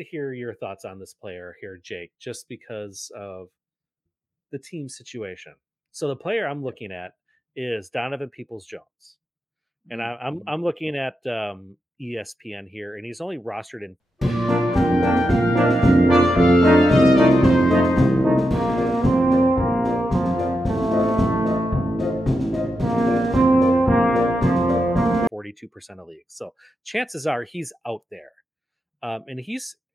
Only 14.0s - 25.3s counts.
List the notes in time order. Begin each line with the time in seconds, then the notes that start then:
14.21 A#2 F4 D5, concert bass drum, crash
14.48 F3 A#3 D4, snare
14.75 F2 D4 A#4 G5, concert bass drum, snare
15.02 F3 A#3 D4 D#4, snare
15.16 snare
15.28 A#2 F4 A#4 F5, concert bass drum, snare
15.55 F3 A#3 D4 D#4, snare
15.69 snare
15.83 F2 D4, concert bass drum, snare
16.08 F3 A#3 D4 F4 D5
16.23 snare
16.36 F2 F4 A4 F5, concert bass drum
16.62 F3 A3 D4 D#4, snare
16.88 C2 C4 A4 D#5, concert bass drum, snare
17.15 F3 A3 D#4 F4 D5, snare
17.30 snare
17.43 F2 D#4 C5, concert bass drum, snare
17.70 F3 A3 D#4, snare
17.84 snare
17.96 C2 D#4, concert bass drum, snare
18.23 F3 A3 D#4
18.38 snare
18.49 A#1 A#3, concert bass drum, snare, crash
18.76 F4 A#4 D5 F5
19.03 F2 C4, concert bass drum, snare
19.30 F4 A#4 D5 F5, snare
19.57 A#1 A#3, concert bass drum
19.84 F4 A#4 D5 F5, snare
20.11 F2 F3, concert bass drum, snare
20.25 snare
20.38 F4 A#4 D5 F5, snare
20.65 A1 A3, concert bass drum, snare
20.91 F4 C5 D#5 F5
21.18 A1, concert bass drum, snare
21.45 F4 C5 D#5 F5, snare
21.72 A1, concert bass drum
21.99 F4 C5 D#5 F5, snare
22.26 A1, concert bass drum, snare
22.40 snare
22.53 F4 C5 D#5 F5, snare
22.80 A#1 A#3, concert bass drum, snare, crash
23.06 F4 A#4 D5 F5
23.34 F2 C4, concert bass drum, snare
23.60 F4 A#4 D5 F5, snare
23.87 A#1 A#3, concert bass drum
24.14 F4 A#4 D5 F5, snare
24.41 F2 F3, concert bass drum, snare
24.55 snare
24.68 F4 A#4 D5 F5, snare
24.95 D2 A#3, concert bass drum, snare
25.22 F4 A#4 D5 F5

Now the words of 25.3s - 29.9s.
42% of leagues so chances are he's out there um, and he's